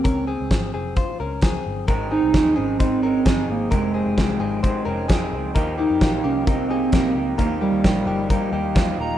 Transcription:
<<
  \new Staff \with { instrumentName = "Clean electric guitar" } { \time 4/4 \key ees \mixolydian \tempo 4 = 131 <des' bes'>8 <c' aes'>4 <c' aes'>8 <f' c''>8 <des' bes'>8 <c' aes'>4 | <ees' bes'>8 <c' aes'>4 <c' aes'>8 <ees' c''>8 <des' bes'>8 <c' aes'>4 | <ees' bes'>8 <c' aes'>4 <c' aes'>8 <ees' c''>8 <des' bes'>8 <c' aes'>4 | <ees' bes'>8 <bes g'>4 <bes g'>8 <ees' bes'>8 <c' aes'>8 <bes g'>4 |
<ees' bes'>8 <bes g'>4 <bes g'>8 <ees' bes'>8 <bes g'>8 <bes f'>4 | }
  \new Staff \with { instrumentName = "Soft synth lead" } { \time 4/4 \key ees \mixolydian c'4. r2 r8 | r8 ees'4 des'8 c'4. bes8 | aes2. r4 | r8 ees'4 des'8 c'2 |
bes8 g2. bes''8 | }
  \new Staff \with { instrumentName = "Clean electric guitar" } { \time 4/4 \key ees \mixolydian r1 | <aes, ees aes c' ees'>4 <aes, ees aes c' ees'>4 <ees aes c' ees'>8 <aes c' ees'>8 <aes, ees aes c' ees'>8 <aes c' ees'>8 | <f, c ees aes c'>4 <f, c ees aes c'>4 <c ees aes c'>8 <ees aes c'>8 <f, c ees aes c'>8 <ees aes c'>8 | <ees f bes ees' g'>4 <ees f bes ees' g'>4 <f bes ees' g'>8 <bes ees' g'>8 <ees f bes ees' g'>8 <bes ees' g'>8 |
<ees f bes ees' g'>4 <ees f bes ees' g'>4 <f bes ees' g'>8 <bes ees' g'>8 <ees f bes ees' g'>8 <bes ees' g'>8 | }
  \new Staff \with { instrumentName = "Picked electric bass" } { \clef bass \time 4/4 \key ees \mixolydian des,8. des,16 aes,,8 f,,8. r16 des,4 g,,8 | aes,,8. c,16 ees,8 aes,,4. g,,8 aes,,8 | f,,8. f,,16 c,8 aes,,8. r16 f,,4 des,8 | ees,8. f,16 bes,,8 c,4. bes,,8 des,8 |
ees,8. ees,16 bes,,8 g,,8. r16 ees,4 ees,,8 | }
  \new DrumStaff \with { instrumentName = "Drums" } \drummode { \time 4/4 <hh bd>4 <hh bd sn>4 <hh bd>4 <hh bd sn>4 | <hh bd>4 <hh bd sn>4 <hh bd>4 <hh bd sn>4 | <hh bd>4 <hh bd sn>4 <hh bd>4 <hh bd sn>4 | <hh bd>4 <hh bd sn>4 <hh bd>4 <hh bd sn>4 |
<hh bd>4 <hh bd sn>4 <hh bd>4 <hh bd sn>4 | }
>>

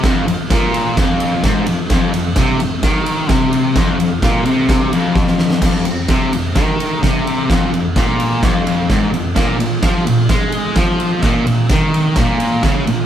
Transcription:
<<
  \new Staff \with { instrumentName = "Distorted electric guitar" } { \clef bass \time 4/4 \key bes \major \tempo 4 = 128 f,8 f,8 bes,4 f,4 aes,8 f,8 | f,8 f,8 c8 f,8 ees4 c4 | f,8 f,8 bes,8 c4 f,4. | f,8 f,8 c8 f,8 ees4 c4 |
f,8 f,8 bes,4 f,4 aes,8 f,8 | bes,8 bes,8 f8 bes,8 aes4 f4 | bes,8 bes,8 ees4 bes,4 des8 bes,8 | }
  \new DrumStaff \with { instrumentName = "Drums" } \drummode { \time 4/4 <bd cymr sn>8 cymr8 <bd cymr sn>8 cymr8 <bd cymr sn>8 cymr8 <bd cymr sn>8 cymr8 | <bd cymr sn>8 cymr8 <bd cymr sn>8 cymr8 <bd cymr sn>8 cymr8 <bd cymr sn>8 cymr8 | <bd cymr sn>8 cymr8 <bd cymr sn>8 cymr8 <bd cymr sn>8 cymr8 <bd sn>16 sn16 sn16 sn16 | <cymc bd sn>8 cymr8 <bd cymr sn>8 cymr8 <bd cymr sn>8 cymr8 <bd cymr sn>8 cymr8 |
<bd cymr sn>8 cymr8 <bd cymr sn>8 cymr8 <bd cymr sn>8 cymr8 <bd cymr sn>8 cymr8 | <bd cymr sn>8 cymr8 <bd cymr sn>8 cymr8 <bd cymr sn>8 cymr8 <bd cymr sn>8 cymr8 | <bd cymr sn>8 cymr8 <bd cymr sn>8 cymr8 <bd cymr sn>8 cymr8 <bd cymr sn>8 cymr8 | }
>>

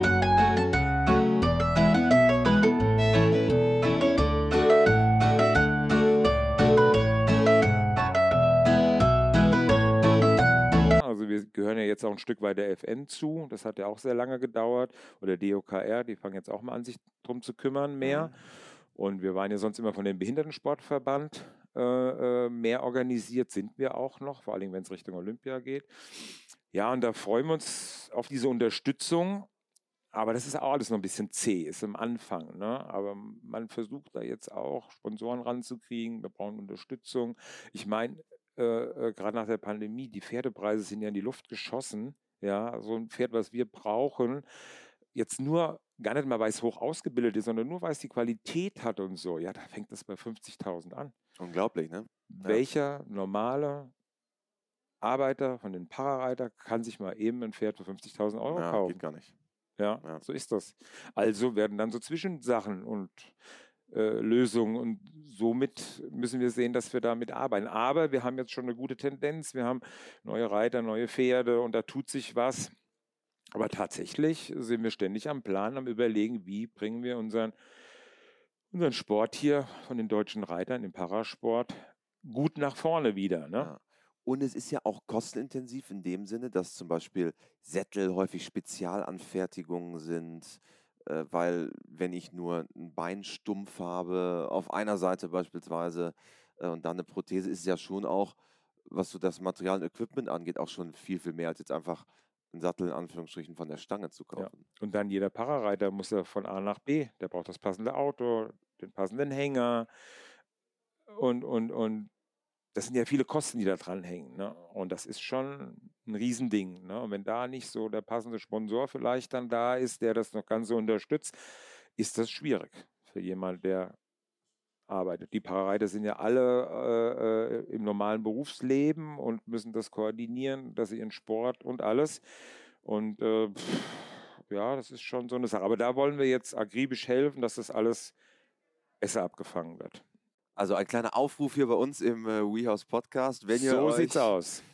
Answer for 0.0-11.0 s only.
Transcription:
<<
  \new Staff \with { instrumentName = "Mandolin" } { \time 4/4 \key a \major \tempo 4 = 174 fis''8 gis''4 a''8 fis''4. r8 | d''8 e''8 e''8 fis''8 e''8 cis''8 b'8 a'8~ | a'2. r8 cis''8 | d''4. e''8 fis''4. e''8 |
fis''2 d''4. b'8 | cis''4. e''8 fis''4. e''8 | e''2 e''4. b'8 | cis''4. e''8 fis''4. e''8 | }
  \new Staff \with { instrumentName = "Fiddle" } { \time 4/4 \key a \major r1 | r1 | r8 e''8 cis''8 b'8 a'2 | r1 |
r1 | r1 | r1 | r1 | }
  \new Staff \with { instrumentName = "Mandolin" } { \time 4/4 \key a \major r4 <a fis' cis'' fis''>16 r4. r16 <a fis' cis'' fis''>16 r8. | r4 <b e' b' gis''>16 r4. r16 <b e' b' gis''>16 r8. | r4 <a e' cis'' a''>16 r4. r16 <a e' cis'' a''>16 r8. | r4 <a fis' d'' fis''>16 r4. r16 <a fis' d'' fis''>16 r8. |
r4 <a fis' d'' fis''>16 r4. r16 <a fis' d'' fis''>16 r8. | r4 <a e' cis'' a''>16 r4. r16 <a e' cis'' a''>16 r8. | r4 <b e' b' gis''>16 r4. r16 <b e' b' gis''>16 r8. | r4 <a e' cis'' a''>16 r4. r16 <a e' cis'' a''>16 r8. | }
  \new Staff \with { instrumentName = "Steel-string acoustic guitar" } { \time 4/4 \key a \major << { r4 <fis a cis' fis'>8 <cis' fis'>8 r4 <fis a cis' fis'>4 | r4 <e gis b e'>8 <b e'>8 r4 <e gis b e'>8 <b e'>8 | r4 <e a cis' e'>8 <cis' e'>8 r4 <e a cis' e'>8 <cis' e'>8 | r4 <d a d' fis'>4 r4 <d a d' fis'>8 <d' fis'>8 |
r4 <d a d' fis'>4 r4 <d a d' fis'>4 | r4 <e a cis' e'>4 r2 | r4 <e gis b e'>4 r4 <e gis b e'>8 <b e'>8 | r4 <e a cis' e'>8 <cis' e'>8 r4 <e a cis' e'>4 | } \\ { fis,2 cis2 | e,2 b,2 | a,2 e,2 | d2 a,2 |
d2 a,2 | a,2 gis,4 fis,4 | e,2 b,2 | a,2 e,2 | } >> }
  \new Staff \with { instrumentName = "Upright bass" } { \clef bass \time 4/4 \key a \major fis,,2 cis,2 | e,,2 b,,2 | a,,2 e,,2 | d,2 a,,2 |
d,2 cis,4 b,,4 | a,,2 e,,2 | e,,2 b,,2 | a,,4 a,,4 b,,4 cis,4 | }
>>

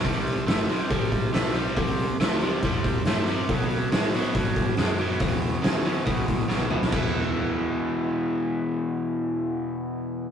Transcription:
<<
  \new Staff \with { instrumentName = "Overdriven electric guitar" } { \clef bass \time 4/4 \key e \minor \tempo 4 = 140 <c g>4 <c a>8 <c g>8 <c g>4 <c a>8 <c g>8 | <c g>4 <c a>8 <c g>8 <c g>4 <c a>8 <c g>8 | <b, fis>4 <b, gis>8 <b, fis>8 <b, fis>4 <b, gis>8 <b, fis>8 | <e, b,>4 <e, cis>8 <e, b,>8 <e, b,>4 <e, cis>8 <e, b,>8 |
<e, b, e>1~ | <e, b, e>1 | }
  \new Staff \with { instrumentName = "Picked electric bass" } { \clef bass \time 4/4 \key e \minor c,4 g,,8 r8 a,,4 b,,4 | c,4 d,4 e,4 g,4 | b,4 a,4 g,4 fis,4 | e,4 d,4 c,4 b,,4 |
e,,1~ | e,,1 | }
  \new DrumStaff \with { instrumentName = "Drums" } \drummode { \time 4/4 <hho bd>8 hho8 <hho sn>8 hho8 <hho bd>8 <hho bd>8 <hho sn>8 hho8 | <hho bd>8 hho8 <hho sn>8 hho8 <hho bd>8 <hho bd>8 <hho sn>8 hho8 | <hho bd>8 hho8 <hho sn>8 hho8 <hho bd>8 <hho bd>8 <hho sn>8 hho8 | <hho bd>8 hho8 <hho sn>8 hho8 <hho bd>8 <hho bd>8 sn8 toml16 sn16 |
<cymc bd>4 r4 r4 r4 | r4 r4 r4 r4 | }
>>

